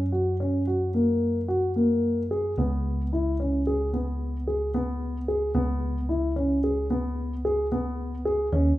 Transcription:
0.00 2.54 F#2 medium
0.12 0.34 F#4 medium
0.40 0.61 C#4 medium
0.67 0.88 F#4 medium
0.94 1.37 A#3 medium
1.48 1.70 F#4 medium
1.76 2.19 A#3 medium
2.31 2.52 G#4 medium
2.58 5.51 C#2 medium
2.58 3.01 B3 medium
3.13 3.34 E4 medium
3.40 3.61 C#4 medium
3.67 3.88 G#4 medium
3.93 4.36 B3 medium
4.47 4.69 G#4 medium
4.74 5.17 B3 medium
5.28 5.49 G#4 medium
5.55 8.48 C#2 medium
5.55 5.97 B3 medium
6.09 6.30 E4 medium
6.36 6.58 C#4 medium
6.64 6.85 G#4 medium
6.90 7.33 B3 medium
7.45 7.66 G#4 medium
7.72 8.14 B3 medium
8.25 8.46 G#4 medium
8.53 8.79 D#2 medium
8.53 8.79 C#4 medium

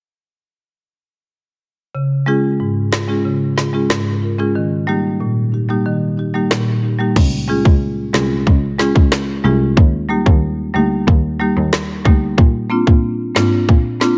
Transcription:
1.95 2.43 C#3 medium
2.26 2.40 G#3 medium
2.26 2.40 C#4 medium
2.26 2.40 F4 medium
2.26 2.41 G#4 medium
2.60 3.08 G#2 medium
2.92 2.99 F4 medium
2.92 2.99 G#4 medium
2.92 snare loud
3.08 3.21 G#3 medium
3.08 3.22 C#4 medium
3.08 3.22 F4 medium
3.08 3.22 G#4 medium
3.25 3.74 C#3 medium
3.57 3.64 F4 medium
3.57 3.65 G#4 medium
3.57 snare medium
3.73 3.86 G#3 medium
3.73 3.87 C#4 medium
3.73 3.87 F4 medium
3.73 3.87 G#4 medium
3.90 4.39 G#2 medium
3.90 cross-stick medium
3.90 snare loud
4.22 4.29 F4 medium
4.22 4.30 A#4 medium
4.38 4.52 G#3 medium
4.38 4.52 C#4 medium
4.38 4.52 F4 medium
4.38 4.53 G#4 medium
4.55 5.04 D#3 medium
4.87 5.01 G3 medium
4.87 5.01 A#3 medium
4.87 5.01 D#4 medium
4.87 5.02 G4 medium
5.20 5.69 A#2 medium
5.52 5.59 D#4 medium
5.52 5.60 G4 medium
5.69 5.82 G3 medium
5.69 5.82 A#3 medium
5.69 5.83 D#4 medium
5.69 5.83 G4 medium
5.86 6.34 D#3 medium
6.17 6.25 D#4 medium
6.17 6.25 G4 loud
6.34 6.47 G3 medium
6.34 6.48 A#3 medium
6.34 6.48 D#4 medium
6.34 6.48 G4 medium
6.51 7.00 A#2 medium
6.51 cross-stick medium
6.51 snare loud
6.83 6.90 D#4 medium
6.83 6.91 G4 medium
6.99 7.13 G3 medium
6.99 7.13 A#3 medium
6.99 7.13 D#4 medium
6.99 7.13 G4 medium
7.16 7.57 C#2 loud
7.16 kick loud
7.16 crash medium
7.48 7.61 G#3 medium
7.48 7.62 C#4 medium
7.48 7.62 F4 medium
7.48 7.62 G#4 loud
7.65 8.06 C#2 medium
7.65 kick medium
8.13 8.41 C2 medium
8.13 8.27 G#3 medium
8.13 8.27 C#4 medium
8.13 8.27 F4 medium
8.13 8.28 G#4 medium
8.13 snare loud
8.47 8.88 C#2 medium
8.47 kick medium
8.78 8.92 G#3 medium
8.78 8.92 C#4 medium
8.78 8.93 F4 medium
8.78 8.93 G#4 medium
8.78 snare medium
8.96 9.37 C#2 medium
8.96 kick medium
9.12 cross-stick medium
9.12 snare loud
9.44 9.72 C2 medium
9.44 9.57 G#3 medium
9.44 9.57 C#4 medium
9.44 9.58 F4 medium
9.44 9.58 G#4 medium
9.77 10.18 D#2 loud
9.77 kick loud
10.09 10.22 G3 medium
10.09 10.23 A#3 medium
10.09 10.23 D#4 medium
10.09 10.23 G4 medium
10.26 10.67 D#2 loud
10.26 kick medium
10.74 11.02 D2 medium
10.74 10.88 G3 medium
10.74 10.88 A#3 medium
10.74 10.88 D#4 medium
10.74 10.89 G4 loud
11.08 11.49 D#2 loud
11.08 kick loud
11.39 11.53 G3 medium
11.39 11.53 A#3 medium
11.39 11.53 D#4 medium
11.39 11.54 G4 medium
11.57 11.98 D#2 medium
11.73 cross-stick medium
11.73 snare loud
12.05 12.33 D2 medium
12.05 12.18 G3 medium
12.05 12.18 A#3 medium
12.05 12.19 D#4 medium
12.05 12.19 G4 loud
12.05 kick medium
12.38 12.79 A#2 loud
12.38 kick loud
12.70 12.83 A#3 medium
12.70 12.84 C4 medium
12.70 12.84 D4 medium
12.70 12.84 F4 medium
12.87 13.28 A#2 medium
12.87 kick medium
13.35 13.63 G#2 medium
13.35 13.48 A#3 medium
13.35 13.49 C4 medium
13.35 13.49 D4 medium
13.35 13.49 F4 loud
13.35 snare loud
13.69 14.10 A#2 medium
13.69 kick medium
14.00 14.14 A#3 medium
14.00 14.14 C4 medium
14.00 14.14 D4 medium
14.00 14.15 F4 medium
14.00 snare medium

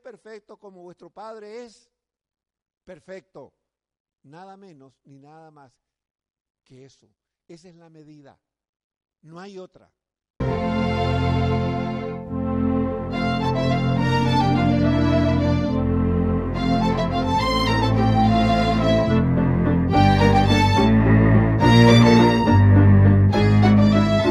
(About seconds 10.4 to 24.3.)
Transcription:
10.48 12.07 F1 soft
10.48 12.08 F2 soft
10.48 12.04 A3 soft
10.48 12.05 C4 soft
10.48 12.04 F4 soft
10.48 12.08 A4 soft
10.48 11.95 F5 medium
12.27 15.66 F1 medium
12.27 15.66 F2 medium
12.27 13.10 A3 soft
12.27 13.10 C4 medium
13.12 13.98 A3 soft
13.12 13.98 C4 soft
13.12 13.21 F4 soft
13.12 13.40 F5 medium
13.42 13.48 A4 medium
13.42 13.48 A5 medium
13.56 13.61 E4 soft
13.56 13.70 E5 medium
13.70 13.78 F4 soft
13.70 13.99 F5 medium
13.99 15.70 A#3 soft
13.99 15.70 D4 soft
13.99 14.27 A#4 medium
13.99 14.27 A#5 medium
14.27 14.42 A4 medium
14.27 14.42 A5 medium
14.42 14.47 G4 medium
14.42 14.56 G5 medium
14.56 14.62 F4 soft
14.56 14.70 F5 medium
14.71 14.77 D4 medium
14.71 14.85 D5 medium
14.84 15.41 E4 medium
14.84 15.41 E5 medium
15.40 15.69 D4 soft
15.40 15.69 D5 medium
15.70 17.36 F1 medium
15.70 17.36 F2 medium
15.70 16.53 A3 medium
15.70 16.53 C4 soft
16.55 17.38 A3 medium
16.55 17.38 C4 soft
16.55 16.63 F4 medium
16.55 16.81 F5 medium
16.82 16.96 A4 medium
16.82 16.88 A5 medium
16.96 17.11 E4 medium
16.96 17.03 E5 medium
17.10 17.25 F4 medium
17.10 17.25 F5 medium
17.25 17.39 A4 medium
17.25 17.39 A5 medium
17.39 19.05 A1 medium
17.39 19.05 A2 medium
17.39 18.23 A3 medium
17.39 18.23 C4 medium
17.39 17.47 C5 medium
17.39 17.68 C6 medium
17.67 17.73 A#4 medium
17.67 17.82 A#5 medium
17.82 17.88 A4 medium
17.82 17.88 A5 medium
17.96 18.04 G4 medium
17.96 18.24 G5 medium
18.24 19.07 A3 medium
18.24 19.07 C4 medium
18.24 18.79 F4 medium
18.24 18.81 F5 medium
18.81 19.09 E4 medium
18.81 19.08 E5 medium
19.09 19.83 F1 medium
19.09 19.83 F2 medium
19.09 19.17 A3 medium
19.09 19.17 D4 medium
19.37 19.45 A3 medium
19.37 19.45 D4 medium
19.65 19.73 A3 medium
19.65 19.73 D4 medium
19.92 20.67 G1 medium
19.92 20.67 G2 medium
19.92 20.01 A#3 medium
19.92 20.01 D4 medium
19.92 20.18 G4 medium
19.92 20.19 G5 medium
20.19 20.29 A#3 medium
20.19 20.29 D4 medium
20.19 20.26 A#4 medium
20.19 20.34 A#5 medium
20.34 20.40 G4 medium
20.34 20.48 G5 medium
20.47 20.57 A#3 medium
20.47 20.57 D4 medium
20.47 20.76 A4 medium
20.47 20.76 A5 medium
20.77 21.52 A1 medium
20.77 21.52 A2 medium
20.77 20.85 G3 medium
20.77 20.85 C#4 medium
21.05 21.13 G3 medium
21.05 21.14 C#4 medium
21.34 21.42 G3 medium
21.34 21.42 C#4 medium
21.61 22.37 A#1 medium
21.61 22.37 A#2 medium
21.61 21.69 F3 medium
21.61 21.69 D4 medium
21.61 21.88 A#4 medium
21.61 21.88 A#5 medium
21.89 21.98 F3 medium
21.89 21.98 D4 medium
21.89 22.04 D5 medium
21.89 22.04 D6 loud
22.04 22.18 A4 medium
22.04 22.18 A5 medium
22.18 22.26 F3 medium
22.18 22.26 D4 medium
22.18 22.26 A#4 medium
22.18 22.47 A#5 medium
22.46 23.22 G1 medium
22.46 23.23 G2 medium
22.46 22.54 A#3 medium
22.46 22.54 D4 medium
22.75 22.83 A#3 medium
22.75 22.83 D4 medium
23.04 23.12 A#3 medium
23.04 23.12 D4 medium
23.33 24.13 G#1 medium
23.33 24.13 G#2 medium
23.33 23.41 D4 medium
23.33 23.41 E4 medium
23.33 23.61 G#4 medium
23.33 23.41 G#5 medium
23.63 23.72 D4 soft
23.63 23.72 E4 soft
23.63 23.69 F#4 medium
23.63 23.69 F#5 medium
23.77 23.83 D4 medium
23.77 23.93 D5 medium
23.92 24.02 D4 soft
23.92 24.23 E4 medium
23.92 24.02 E4 soft
23.92 24.24 E5 medium
24.23 24.31 A1 medium
24.23 24.31 A2 medium
24.23 24.31 D4 medium
24.23 24.31 F4 medium
24.23 24.31 A4 medium
24.23 24.31 A5 medium

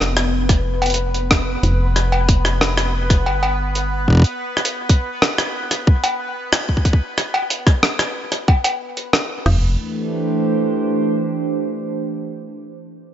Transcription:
0.00 1.57 F1 loud
0.00 9.47 B3 medium
0.00 9.47 B4 medium
0.00 cross-stick loud
0.17 cross-stick medium
0.17 closed hi-hat medium
0.49 kick loud
0.49 cross-stick soft
0.49 closed hi-hat medium
0.82 closed hi-hat soft
0.82 cowbell medium
0.86 closed hi-hat medium
0.90 closed hi-hat medium
0.94 closed hi-hat medium
1.14 closed hi-hat medium
1.31 kick loud
1.31 cross-stick loud
1.63 3.28 F1 medium
1.63 closed hi-hat medium
1.96 cross-stick medium
1.96 closed hi-hat medium
2.12 cowbell medium
2.29 kick loud
2.29 closed hi-hat loud
2.45 cross-stick medium
2.61 cross-stick loud
2.77 cross-stick medium
2.77 closed hi-hat medium
3.10 kick loud
3.10 cross-stick soft
3.10 closed hi-hat medium
3.26 4.18 G1 medium
3.26 cowbell medium
3.43 cowbell medium
3.75 closed hi-hat medium
4.08 kick medium
4.10 kick medium
4.13 kick medium
4.15 kick medium
4.17 kick medium
4.20 kick loud
4.22 kick loud
4.22 closed hi-hat medium
4.57 cross-stick medium
4.65 closed hi-hat medium
4.89 kick loud
4.89 closed hi-hat loud
5.22 cross-stick loud
5.38 cross-stick medium
5.38 closed hi-hat medium
5.71 cross-stick soft
5.71 closed hi-hat medium
5.87 kick loud
6.04 closed hi-hat medium
6.04 cowbell medium
6.53 cross-stick loud
6.53 closed hi-hat medium
6.69 kick medium
6.77 kick medium
6.85 kick medium
6.85 closed hi-hat medium
6.93 kick medium
7.18 cross-stick medium
7.18 closed hi-hat medium
7.34 cowbell medium
7.50 closed hi-hat medium
7.67 kick loud
7.67 cross-stick medium
7.83 cross-stick loud
7.99 cross-stick medium
7.99 closed hi-hat medium
8.32 cross-stick soft
8.32 closed hi-hat medium
8.48 kick loud
8.48 cowbell medium
8.64 closed hi-hat medium
8.64 cowbell medium
8.97 closed hi-hat medium
9.13 cross-stick loud
9.46 9.76 F1 loud
9.46 12.03 E3 medium
9.46 snare loud
9.46 floor tom loud
9.46 crash medium
9.56 12.03 A3 medium
9.65 12.03 D4 medium
9.75 12.03 G4 medium
9.85 12.03 C5 medium

